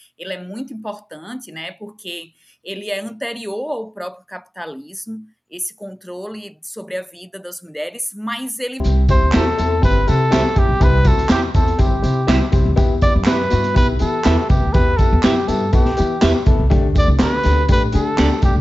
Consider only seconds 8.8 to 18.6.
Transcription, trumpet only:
X:1
M:4/4
L:1/8
Q:1/4=122
K:Clyd
V:1 name="Trumpet"
z c A2 B A2 G | B A G A G3 z | z d B2 B A2 G | B A G A G3 z |
z d B2 B A2 G |]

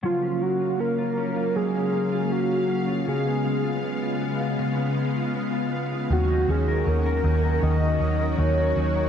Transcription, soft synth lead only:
X:1
M:4/4
L:1/8
Q:1/4=79
K:F#
V:1 name="Soft synth lead"
E F A2 G2 F2 | G3 z4 z | F G A2 d2 c2 |]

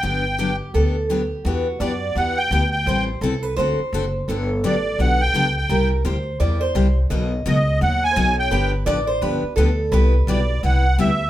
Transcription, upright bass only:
X:1
M:4/4
L:1/8
Q:"Swing" 1/4=170
K:G
V:1 name="Upright bass" clef=bass
G,,,4 D,,4 | E,,2 F,,2 E,,2 D,,2 | A,,,2 C,,2 D,, z F,,,2 | G,,,2 A,,,2 B,,,2 ^C,,2 |
C,,2 D,,2 E,,2 C,,2 | B,,,2 ^C,,2 ^D,,2 B,,,2 | G,,,2 A,,,2 G,,, z D,,2 | C,,2 B,,,2 C,,2 D,,2 |]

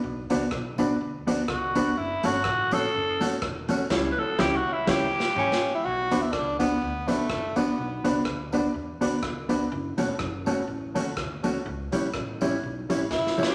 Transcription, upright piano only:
X:1
M:4/4
L:1/8
Q:"Swing" 1/4=124
K:Bm
V:1 name="Upright piano"
z [DFBd] [Bd] [DFBd] z [DFBd] z [DFBd] | z [CFAc] [Ac] [CFAc] z [CFAc] [Ac] [CFAc] | [CEGc] z [CEGc] z [CEGc] z3 | z [DFBd] [Bd] [DFBd] z [DFBd] z [DFBd] |
z [DFBd] [Bd] [DFBd] z [DFBd] z [DFBd] | z [CFAc] [Ac] [CFAc] z [CFAc] z [CFAc] | z [CEGc] [Gc] [CEGc] z [CEGc] z [CEGc] |]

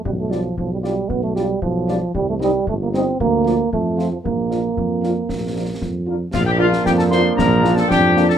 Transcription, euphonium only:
X:1
M:2/4
L:1/16
Q:1/4=115
K:Bb
V:1 name="Euphonium"
G, A, F,2 F, G, G,2 | =B, A, G,2 F,4 | G, A, G,2 A, B, C2 | B,4 A,3 F, |
B,8- | B,6 z2 | B,8- | B,4 D4 |]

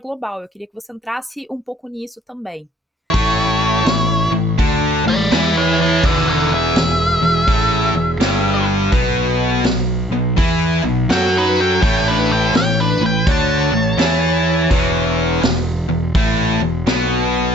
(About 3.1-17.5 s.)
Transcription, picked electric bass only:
X:1
M:4/4
L:1/8
Q:"Swing" 1/4=83
K:A
V:1 name="Picked electric bass" clef=bass
A,,,2 A,,, A,,, D,, A,,, E,,2 | E,,,2 E,,, E,,, A,,, E,,, =G,,,2 | B,,,2 B,,, B,,, E,, B,,, F,,2 | A,,,2 A,,, A,,, D,, A,,, E,,2 |
E,,,2 E,,, E,,, A,,, E,,, B,,,2 |]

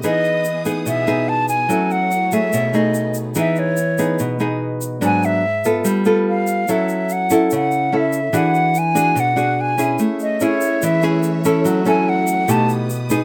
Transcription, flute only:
X:1
M:4/4
L:1/8
Q:1/4=145
K:E
V:1 name="Flute"
d3 z e2 a g- | g f2 e2 d2 z | e c3 z4 | g e3 z2 =f2 |
e2 f2 f2 e2 | f2 g2 f2 g2 | z d c2 e z3 | z g f2 a z3 |]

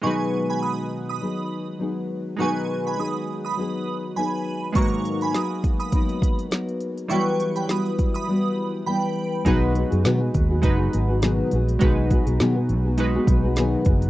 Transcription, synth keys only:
X:1
M:4/4
L:1/8
Q:"Swing 16ths" 1/4=102
K:B
V:1 name="Synth keys"
[G,DFB]8 | [G,DFB]8 | [G,A,B,F]8 | [F,=G,EB]8 |
[G,DFB]3 z [G,DFB]3 z | [G,DFB]3 z [G,DFB]3 z |]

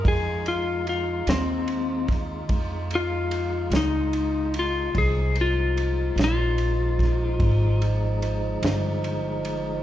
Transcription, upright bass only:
X:1
M:12/8
L:1/8
Q:3/8=49
K:Fm
V:1 name="Upright bass" clef=bass
F,,3 E,,3 F,,3 D,,3 | C,,3 B,,,3 A,,,3 G,,,3 |]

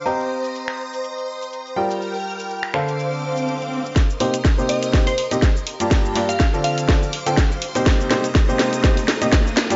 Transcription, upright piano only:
X:1
M:4/4
L:1/16
Q:"Swing 16ths" 1/4=123
K:Cdor
V:1 name="Upright piano"
[CGceb]12- [CGceb]2 [G,FBdg]2- | [G,FBdg]6 [D,DAcf]8- [D,DAcf]2 | z2 [C,B,EGc] z2 [C,B,EGc]3 [C,B,EGc] z2 [C,B,EGe] z3 [G,,B,FGd]- | [G,,B,FGd]2 [G,,B,FGd] z2 [D,CFAd]3 [D,CFAd] z2 [D,CFAg] z3 [C,B,EGc]- |
[C,B,EGc]2 [C,B,EGc] z2 [C,B,EGc]3 [C,B,EGc] z2 [C,B,EGe] z3 [G,,B,FGd] |]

